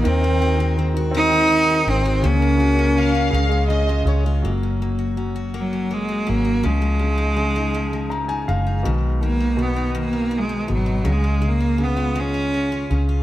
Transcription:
<<
  \new Staff \with { instrumentName = "Violin section" } { \time 6/8 \key fis \major \tempo 4. = 54 r2. | r4 eis''4 dis''8 cis''8 | r2. | r2. |
r2. | r2. | }
  \new Staff \with { instrumentName = "Steel-string acoustic guitar" } { \time 6/8 \key fis \major dis16 bis16 fis'16 gis16 bis16 fis'16 dis16 bis16 fis'16 gis16 bis16 fis'16 | ais16 cis'16 fis'16 ais16 cis'16 fis'16 gis16 cis'16 eis'16 gis16 cis'16 eis'16 | ais16 cis'16 ais16 fis'16 cis'16 fis'16 ais16 cis'16 ais16 fis'16 cis'16 fis'16 | eis16 gis16 eis16 dis'16 gis16 dis'16 eis16 gis16 eis16 dis'16 gis16 dis'16 |
dis8 dis16 dis'16 b16 dis'16 dis16 b16 dis16 dis'16 b16 dis'16 | gis16 cis'16 gis16 eis'16 cis'16 eis'16 gis16 cis'16 gis16 eis'16 cis'16 eis'16 | }
  \new Staff \with { instrumentName = "Cello" } { \time 6/8 \key fis \major bis4 r8 dis'4 bis8 | cis'2 r4 | r4. fis8 gis8 ais8 | gis2~ gis8 r8 |
r8 ais8 b8 ais8 gis8 fis8 | gis8 ais8 b8 cis'4 r8 | }
  \new Staff \with { instrumentName = "Grand piano" } { \time 6/8 \key fis \major r2. | r2. | r2. | r2 ais''16 gis''16 eis''8 |
r2. | r2. | }
  \new Staff \with { instrumentName = "Grand piano" } { \clef bass \time 6/8 \key fis \major dis16 dis16 dis16 dis16 dis16 dis16 bis16 dis16 dis16 dis16 dis16 dis16 | cis16 ais16 cis16 ais16 cis16 ais16 cis16 gis16 cis16 gis16 cis16 gis16 | fis8 fis8 fis4. fis8 | cis8 cis8 cis4. cis8 |
b,8 b,8 b,4. b,8 | cis8 cis8 cis4. cis8 | }
  \new Staff \with { instrumentName = "Fingered electric bass" } { \clef bass \time 6/8 \key fis \major dis,2~ dis,8 gis,,8 | cis,4. cis,4 cis,8 | fis,,2~ fis,,8 gis,,8 | cis,2~ cis,8 fis,,8 |
b,,2~ b,,8 gis,,8 | cis,2~ cis,8 cis,8 | }
>>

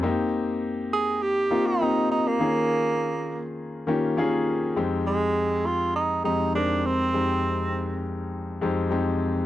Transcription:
<<
  \new Staff \with { instrumentName = "Tenor saxophone" } { \time 4/4 \key ees \mixolydian \tempo 4 = 101 r4. aes'8 g'8. ees'8. ees'16 bes16~ | bes4.~ bes16 r2 r16 | \key f \dorian r8 aes4 f'8 ees'8 ees'8 d'8 c'8~ | c'4. r2 r8 | }
  \new Staff \with { instrumentName = "Grand piano" } { \time 4/4 \key ees \mixolydian <bes c' ees' g'>4. r4 <bes c' ees' f'>8 <bes c' ees' g'>8. r16 | <ees bes des' f' aes'>4. r4 <ees bes des' f' g'>8 <ees bes des' f' aes'>8. r16 | \key f \dorian <f, aes c' ees' g'>4. r4 <f, aes c' ees' g'>8 <f, aes c' ees' bes'>8. r16 | <f, aes c' ees' g'>4. r4 <f, aes c' ees' g'>8 <f, aes c' ees' g'>8. r16 | }
>>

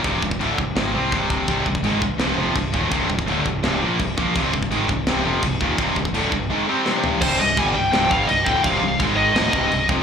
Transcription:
<<
  \new Staff \with { instrumentName = "Lead electric guitar" } { \time 4/4 \key c \minor \tempo 4 = 167 r1 | r1 | r1 | r1 |
r1 | c''8 ees''8 aes''8 g''8 g''8 f''8 ees''8 g''8 | f''4 r8 ees''2 r8 | }
  \new Staff \with { instrumentName = "Distorted electric guitar" } { \clef bass \time 4/4 \key c \minor <c, g, c>8 <c, g,>8 <d, a, d>8 <c, g,>8 <aes, ees aes>8 <c g c'>8 <c, g, c>4 | <c, g, c>8 <c, g,>8 <aes, ees aes>8 <c, g,>8 <c, g, c>8 <f, c f>8 <c, g,>8 <ees, bes, ees>8 | <c, g, c>8 <c, g,>8 <d, a, d>8 <c, g,>8 <c, g, c>8 <bes, f bes>8 <c, g,>8 <bes, f bes>8 | <c, g, c>8 <c, g,>8 <aes, ees aes>8 <c, g,>8 <c, g, c>8 <f, c f>8 <c, g,>8 <ees, bes, ees>8 |
<c, g, c>8 <c, g,>8 <d, a, d>8 <c, g,>8 <aes, ees aes>8 <c g c'>8 <c, g, c>4 | <c, g, c>8 <c, g,>8 <g, d g>8 <c, g,>8 <c, g, c>8 <g, d g>8 <c, g,>8 <d, a, d>8 | <c, g, c>8 <c, g,>8 <aes, ees aes>4 <d, a, d>8 <c, g, c>8 <c, g,>8 <f, c f>8 | }
  \new Staff \with { instrumentName = "Distorted electric guitar" } { \clef bass \time 4/4 \key c \minor <c, g, c>8 <c, g,>8 <d, a, d>8 <c, g,>8 <aes, ees aes>8 <c g c'>8 <c, g, c>4 | <c, g, c>8 <c, g,>8 <aes, ees aes>8 <c, g,>8 <c, g, c>8 <f, c f>8 <c, g,>8 <ees, bes, ees>8 | <c, g, c>8 <c, g,>8 <d, a, d>8 <c, g,>8 <c, g, c>8 <bes, f bes>8 <c, g,>8 <bes, f bes>8 | <c, g, c>8 <c, g,>8 <aes, ees aes>8 <c, g,>8 <c, g, c>8 <f, c f>8 <c, g,>8 <ees, bes, ees>8 |
<c, g, c>8 <c, g,>8 <d, a, d>8 <c, g,>8 <aes, ees aes>8 <c g c'>8 <c, g, c>4 | <c, g, c>8 <c, g,>8 <g, d g>8 <c, g,>8 <c, g, c>8 <g, d g>8 <c, g,>8 <d, a, d>8 | <c, g, c>8 <c, g,>8 <aes, ees aes>4 <d, a, d>8 <c, g, c>8 <c, g,>8 <f, c f>8 | }
  \new Staff \with { instrumentName = "Distorted electric guitar" } { \clef bass \time 4/4 \key c \minor r1 | <c, g, c>8 <c, g,>8 <aes, ees aes>8 <c, g,>8 <c, g, c>8 <f, c f>8 <c, g,>8 <ees, bes, ees>8 | <c, g, c>8 <c, g,>8 <d, a, d>8 <c, g,>8 <c, g, c>8 <bes, f bes>8 <c, g,>8 <bes, f bes>8 | <c, g, c>8 <c, g,>8 <aes, ees aes>8 <c, g,>8 <c, g, c>8 <f, c f>8 <c, g,>8 <ees, bes, ees>8 |
<c, g, c>8 <c, g,>8 <d, a, d>8 <c, g,>8 <aes, ees aes>8 <c g c'>8 <c, g, c>4 | <c, g, c>8 <c, g,>8 <g, d g>8 <c, g,>8 <c, g, c>8 <g, d g>8 <c, g,>8 <d, a, d>8 | <c, g, c>8 <c, g,>8 <aes, ees aes>4 <d, a, d>8 <c, g, c>8 <c, g,>8 <f, c f>8 | }
  \new Staff \with { instrumentName = "Fingered electric bass" } { \clef bass \time 4/4 \key c \minor c,,8 c,,8 d,,8 c,,8 aes,,8 c,8 c,,4 | c,,8 c,,8 aes,,8 c,,8 c,,8 f,,8 c,,8 ees,,8 | c,,8 c,,8 d,,8 c,,8 c,,8 bes,,8 c,,8 bes,,8 | c,,8 c,,8 aes,,8 c,,8 c,,8 f,,8 c,,8 ees,,8 |
c,,8 c,,8 d,,8 c,,8 r2 | c,,8 c,,8 g,,8 c,,8 c,,8 g,,8 c,,8 d,,8 | c,,8 c,,8 aes,,4 d,,8 c,,8 c,,8 f,,8 | }
  \new DrumStaff \with { instrumentName = "Drums" } \drummode { \time 4/4 <cymc bd>8 bd16 bd16 cymc8 bd8 <cymc sn>4 <cymc bd>8 bd8 | <cymc bd>8 bd16 bd16 cymc8 bd8 <cymc sn>4 <cymc bd>8 bd8 | <cymc bd>8 bd16 bd16 cymc8 bd8 <cymc sn>4 <cymc bd>8 bd8 | <cymc bd>8 bd16 bd16 cymc8 bd8 <cymc sn>4 <cymc bd>8 bd8 |
<cymc bd>8 bd16 bd16 cymc8 bd8 r4 sn8 tomfh8 | <cymc bd>4 <cymc bd>4 <cymc sn>8 bd8 cymc8 bd8 | <cymc bd>4 <cymc bd>4 <cymc sn>8 bd8 cymc8 bd8 | }
>>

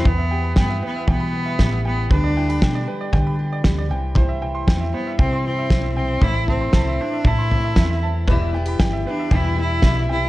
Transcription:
<<
  \new Staff \with { instrumentName = "Upright piano" } { \time 4/4 \key e \minor \tempo 4 = 117 b'16 e''16 g''16 b''16 g''16 e''16 b'16 e''16 g''16 b''8 e''8 e''16 g''8 | b'16 d''16 g''16 b''16 g''16 d''16 b'16 d''16 g''16 b''8 d''8 d''16 g''8 | c''16 e''16 g''16 c'''16 g''16 e''16 c''16 e''16 g''16 c'''8 e''8 e''16 g''8 | c''16 e''16 a''16 c'''16 a''16 e''16 c''16 e''16 a''16 c'''8 e''8 e''16 a''8 |
b'16 e''16 g''16 b''16 g''16 e''16 b'16 e''16 g''16 b''8 e''8 e''16 g''8 | }
  \new Staff \with { instrumentName = "Cello" } { \time 4/4 \key e \minor b4 b8 b8 b4. b8 | d'4. r2 r8 | r4. b8 c'8 c'4 c'8 | e'8 c'4 d'8 e'4. r8 |
r4. d'8 e'8 e'4 e'8 | }
  \new Staff \with { instrumentName = "Steel-string acoustic guitar" } { \time 4/4 \key e \minor << { b8 g'4 b8 g8 b8 g'8 b8 | <g b g'>8 e'16 g'8. g'8 b8 g'8 g'8 <e g c' e'>8 | e'4 c'8 g8 c'8 e'8 c'8 c'8 | <e a c'>8 e'4 c'8 a8 c'8 c'8 c'8 |
b8 e'16 g'8. b8 g8 b4. | } \\ { e,4 e4 b,4 e4 | d4 g4 d4 g8 c8~ | c8 e4 g,4 e4 c8 | a,4 e4 e,4 e4 |
e,4 e4 b,4 b,8 c8 | } >> }
  \new Staff \with { instrumentName = "Steel-string acoustic guitar" } { \clef bass \time 4/4 \key e \minor r1 | r1 | r1 | r1 |
<e, b, e g b e'>8 <e g b e'>4 <e g b e'>8 <e, b, e g b e'>8 <e g b e'>8 <e g b e'>8 <e g b e'>8 | }
  \new Staff \with { instrumentName = "Fingered electric bass" } { \clef bass \time 4/4 \key e \minor e,4 g,8 r8 e4 a,,4 | d,4 b,8 r8 d4 d,8 c,8~ | c,4 e,8 r8 c4 b,,4 | a,,4 c,8 r8 a,4 e,4 |
e,,4 g,,8 r8 e,4 b,,4 | }
  \new DrumStaff \with { instrumentName = "Drums" } \drummode { \time 4/4 <bd tomfh>4 <bd sn>4 <bd tomfh>4 <bd sn>4 | <bd tomfh>4 <bd sn>4 <bd tomfh>4 <bd sn>4 | <bd tomfh>4 <bd sn>4 <bd tomfh>4 <bd sn>4 | <bd tomfh>8 tomfh8 <bd sn>4 <bd tomfh>8 tomfh8 <bd sn>4 |
<bd tomfh>4 <bd sn>4 <bd tomfh>4 <bd sn>4 | }
>>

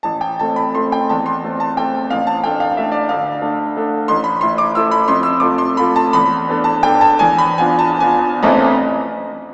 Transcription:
\new Staff \with { instrumentName = "Grand piano" } { \time 3/4 \key a \minor \tempo 4 = 173 << { a''8 g''8 a''8 b''8 c'''8 g''8 | a''8 c'''4 a''8 g''4 | f''8 a''8 g''8 f''8 e''8 d''8 | f''2~ f''8 r8 |
c'''8 b''8 c'''8 d'''8 e'''8 b''8 | c'''8 e'''8 d'''8 c'''8 b''8 a''8 | b''4. a''8 g''8 a''8 | gis''8 b''8 gis''8 a''8 gis''4 |
<a,, e, e a c' e' a''>8 r2 r8 | } \\ { a,,4 <a c' a'>4 <a c' a'>4 | e,4 <a c' a'>4 <a c' a'>4 | a,,4 <a d' a'>4 <a d' a'>4 | d,4 <a d' a'>4 <a d' a'>4 |
a,,4 <a e' a'>4 <a e' a'>4 | f,4 <a f' a'>4 <a f' a'>4 | e,4 <b d' a'>4 <b d' a'>4 | e,4 <b d' f'>4 <b d' f'>4 |
r2. | } >> }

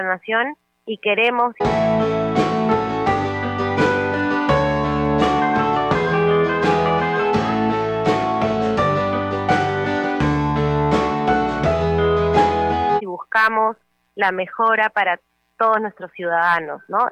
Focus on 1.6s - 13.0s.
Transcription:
<<
  \new Staff \with { instrumentName = "Grand piano" } { \time 4/4 \key a \mixolydian \tempo 4 = 84 r4. a'8 g'4 b'4 | cis''4 r2. | r4. e''8 d''4 fis''4 | r4. fis''8 e''4 gis''4 | }
  \new Staff \with { instrumentName = "Pedal steel guitar" } { \time 4/4 \key a \mixolydian e'4~ e'16 r2 r8. | r4 d''16 c''16 a'16 d''16 c''16 g'16 d''16 c''16 g'16 d''16 c''16 a'16 | a'4~ a'16 r2 r8. | r1 | }
  \new Staff \with { instrumentName = "Twelve-string acoustic guitar" } { \time 4/4 \key a \mixolydian <a, e a cis' fis'>8 <e a cis' fis'>8 <a, e a cis' fis'>8 <e a cis' fis'>16 <a cis' fis'>16 <g, d g b d' g'>16 <g b d' g'>8 <g b d' g'>16 <g, d g b d' g'>8 <g b d' g'>16 <g b d' g'>16 | <d a d' fis'>8 <d a d' fis'>8 <d a d' fis'>8 <d a d' fis'>16 <a d' fis'>16 <e, b, e gis b gis'>16 <e gis b gis'>8 <e gis b gis'>16 <e, b, e gis b gis'>8 <e gis b gis'>16 <e gis b gis'>16 | <a, e a cis' fis'>8 <e a cis' fis'>8 <a, e a cis' fis'>8 <e a cis' fis'>16 <a cis' fis'>16 <g, d g b d' g'>16 <g b d' g'>8 <g b d' g'>16 <g, d g b d' g'>8 <g b d' g'>16 <g b d' g'>16 | <d a d' fis'>8 <d a d' fis'>8 <d a d' fis'>8 <d a d' fis'>16 <a d' fis'>16 <e, b, e gis b gis'>16 <e gis b gis'>8 <e gis b gis'>16 <e, b, e gis b gis'>8 <e gis b gis'>16 <e gis b gis'>16 | }
  \new Staff \with { instrumentName = "Clean electric guitar" } { \time 4/4 \key a \mixolydian a,8 a8 fis'8 a8 g,8 b8 g'8 d'8 | d8 a8 fis'8 a8 e,8 gis8 gis'8 b8 | a,8 a8 fis'8 a8 g,8 b8 g'8 d'8 | d8 a8 fis'8 a8 e,8 gis8 gis'8 b8 | }
  \new Staff \with { instrumentName = "Picked electric bass" } { \clef bass \time 4/4 \key a \mixolydian a,,4. a,,8 g,,2 | d,4. a,,8 e,2 | a,,4. a,,8 g,,2 | d,4. b,,8 e,2 | }
  \new DrumStaff \with { instrumentName = "Drums" } \drummode { \time 4/4 <hho bd>4 <hho sn>8 bd8 <hho bd>4 <hho sn>4 | <hho bd>4 <hho sn>8 bd8 <hho bd>4 <hho sn>4 | <hho bd>4 <hho sn>8 bd16 sn16 <hho bd>4 <hho sn>4 | <hho bd>4 <hho sn>8 bd16 sn16 <hho bd>4 <hho sn>4 | }
>>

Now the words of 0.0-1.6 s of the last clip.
nación y queremos